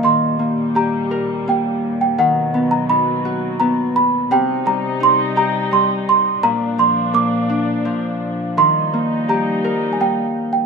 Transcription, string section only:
\new Staff \with { instrumentName = "String section" } { \clef bass \time 3/4 \key ees \major \tempo 4 = 85 << { <bes, g>2. | <b, fis>2. | <g ees'>2. | <f d'>2. |
<g ees'>2. | } \\ { ees,2.~ | ees,2. | c2. | bes,2. |
r2. | } >> }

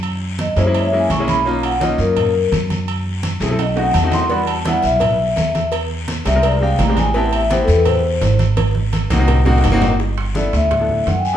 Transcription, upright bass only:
\new Staff \with { instrumentName = "Upright bass" } { \clef bass \time 4/4 \key e \minor \tempo 4 = 168 fis,4. fis,4. b,,4~ | b,,4. fis,4. fis,4~ | fis,4. b,,4. e,4~ | e,4. b,,4. e,4~ |
e,4. bis,,4. a,,4~ | a,,4. e,4. aes,,4~ | aes,,4. c,4. g,,4~ | g,,4. d,4. fis,4 | }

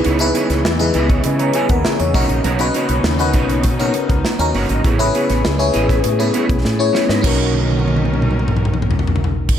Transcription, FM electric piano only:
\new Staff \with { instrumentName = "FM electric piano" } { \time 4/4 \key b \major \tempo 4 = 100 << { r2 <dis'' b''>16 <cis'' ais''>16 <b' gis''>16 <ais' fis''>16 <gis' e''>16 <e' cis''>8 r16 | r1 | r1 | r1 | } \\ { r16 <dis' e' gis' b'>8. r16 <dis' e' gis' b'>8. r4. <cis' dis' fis' ais'>8 | r16 <cis' dis' fis' b'>8. r16 <cis' dis' fis' b'>8. r16 <cis' dis' fis' ais'>8. r16 <cis' dis' fis' ais'>8. | r16 <cis' e' gis' b'>8. r16 <cis' e' gis' cis''>8. r16 <cis' e' gis' b'>8. r16 <cis' e' gis' cis''>8. | <cis' dis' fis' ais'>1 | } >> }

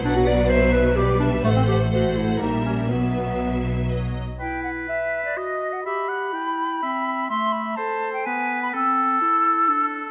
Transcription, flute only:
\new Staff \with { instrumentName = "Flute" } { \time 3/4 \key e \minor \tempo 4 = 125 r2. | r2. | r2. | g''8 fis''8 e''8. d''16 dis''8. fis''16 |
b''2. | c'''8 b''8 a''8. g''16 gis''8. b''16 | e'''2. | }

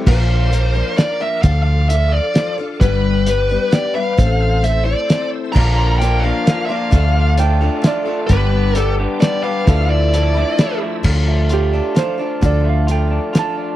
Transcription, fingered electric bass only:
\new Staff \with { instrumentName = "Fingered electric bass" } { \clef bass \time 3/4 \key d \minor \tempo 4 = 131 bes,,2 r4 | d,2 r4 | g,,2 r4 | a,,2 r4 |
bes,,2 r4 | d,2 r4 | g,,2 r4 | d,2 r4 |
d,2 r4 | d,2 r4 | }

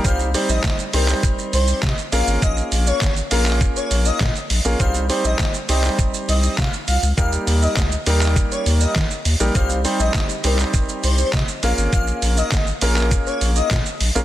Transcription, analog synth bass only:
\new Staff \with { instrumentName = "Analog synth bass" } { \clef bass \time 4/4 \key c \phrygian \tempo 4 = 101 c,8. bes,,16 r8 c,8 r8 c,8 c16 r16 bes,,16 aes,,16 | bes,,8 bes,,8 aes,,8 bes,,8. r16 bes,,8 bes,16 r16 bes,,16 bes,,16 | c,8. bes,,16 r8 c,8 r8 c,8 c16 r16 c,16 des,16 | ees,8 ees,8 des,8 ees,8. r16 ees,8 ees16 r16 ees,16 bes,,16 |
c,8. bes,,16 r8 c,8 r8 c,8 c16 r16 bes,,16 aes,,16 | bes,,8 bes,,8 aes,,8 bes,,8. r16 bes,,8 bes,16 r16 bes,,16 bes,,16 | }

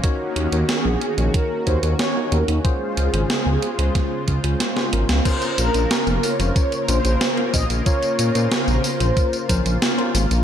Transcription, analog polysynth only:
\new Staff \with { instrumentName = "Analog polysynth" } { \time 4/4 \key bes \minor \tempo 4 = 92 r4 aes'4 bes'8 c''8 des''8 bes'8 | aes'2. r4 | c''8 bes'4 des''8 des''8 c''4 ees''8 | des''4 c''2~ c''8 r8 | }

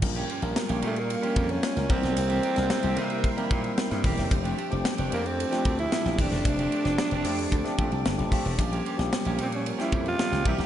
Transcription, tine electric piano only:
\new Staff \with { instrumentName = "Tine electric piano" } { \time 4/4 \key bes \lydian \tempo 4 = 112 << { r1 | r1 | r1 | r2 r8 a''8 r8 f''8 |
r1 | } \\ { <g bes des' f' bes'>8 r16 <g bes des' f' bes'>8 r16 <g bes des' f' bes'>8 r16 <g bes c' des' f' bes'>8. r16 <g bes des' f' bes'>16 <g bes c' e' bes'>8~ | <g bes c' e' bes'>8 r16 <g bes c' e' bes'>8 r16 <g bes c' e' bes'>8 r16 <g bes c' ees' e' bes'>8. r16 <g bes c' e' bes'>8 r16 | <f a c' d' g'>8 r16 <f a c' d' g'>8 r16 <f a c' d' g'>8 r16 <f a c' d' f' g'>8. r16 <f a c' d' g'>8 r16 | <f a c' d' g'>8 r16 <f a c' d' g'>8 r16 <f a c' d' g'>8 r16 <f a c' d' g'>8. r16 <f a c' d' g'>8 r16 |
<f g bes des' g'>8 r16 <f g bes des' g'>8 r16 <f g bes des' g'>8 r16 <f g bes des' g'>8. r16 <f g bes des' g'>16 <e g bes c' g'>8 | } >> }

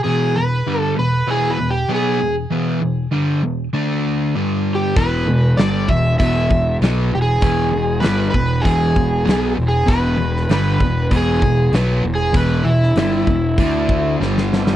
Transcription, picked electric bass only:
\new Staff \with { instrumentName = "Picked electric bass" } { \clef bass \time 4/4 \key d \lydian \tempo 4 = 98 r1 | r1 | e,,8 e,,8 g,,8 e,,8 e,,8 e,,8 b,,8 e,,8 | e,,8 e,,8 g,,8 e,,8 e,,8 e,,8 b,,8 e,,8 |
e,,8 e,,8 g,,8 e,,8 e,,8 e,,8 b,,8 e,,8 | e,,8 e,,8 g,,8 e,,8 d,4 g,,4 | }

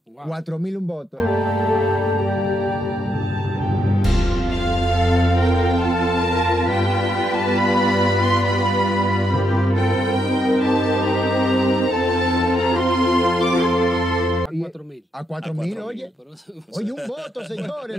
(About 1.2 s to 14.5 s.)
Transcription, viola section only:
\new Staff \with { instrumentName = "Viola section" } { \time 3/4 \key f \mixolydian \tempo 4 = 69 << { a'4 g'4 r4 | f'2.~ | f'2.~ | f'4 ees'2 |
f'2. | } \\ { r2. | c'2. | b2. | c'2.~ |
c'2. | } >> }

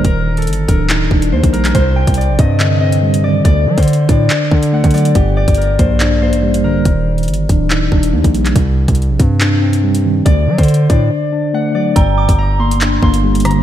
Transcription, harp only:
\new Staff \with { instrumentName = "Harp" } { \time 4/4 \key g \minor \tempo 4 = 141 bes'8. a'8. bes'4. c''8 bes'8 | c''8 g''8 d''8 ees''4 ees''4 d''8 | d''8. c''8. d''4. fis''8 d''8 | g'8 d''8 bes'8 c''4 c''4 bes'8 |
r1 | r1 | d''8. c''8. d''4. fis''8 d''8 | g''8 d'''8 bes''8 c'''4 c'''4 bes''8 | }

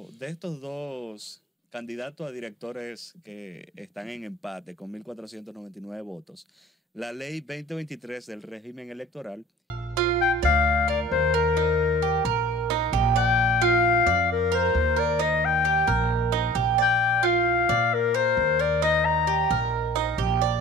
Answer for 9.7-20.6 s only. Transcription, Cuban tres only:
\new Staff \with { instrumentName = "Cuban tres" } { \time 4/4 \key bes \major \tempo 4 = 132 r8 f'4 d''4 bes'4 bes'8 | ees'4 g'8 bes'4 ees'8 g'8 d''8~ | d''8 f'4 d''4 bes'4 bes'8 | ees'4 g'8 bes'4 ees'8 g'8 d''8~ |
d''8 f'4 d''4 bes'4 bes'8 | ees'4 g'8 bes'4 ees'8 g'8 d''8 | }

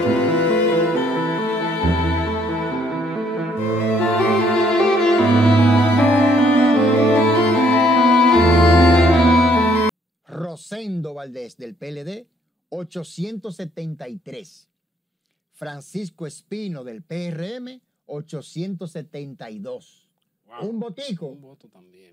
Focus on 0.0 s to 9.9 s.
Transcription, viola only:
\new Staff \with { instrumentName = "Viola" } { \time 4/4 \key a \minor \tempo 4 = 75 c16 e16 a16 e16 c16 e16 a16 e16 c16 e16 a16 e16 c16 e16 a16 e16 | a2 b8 b8 c'8 b8 | a4 c'8 b8 a8 c'8 b8 a8 | }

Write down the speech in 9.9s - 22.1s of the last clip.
Rosendo Valdés del PLD, 873. Francisco Espino del PRM, 872. Wow. Un botico. Un voto también.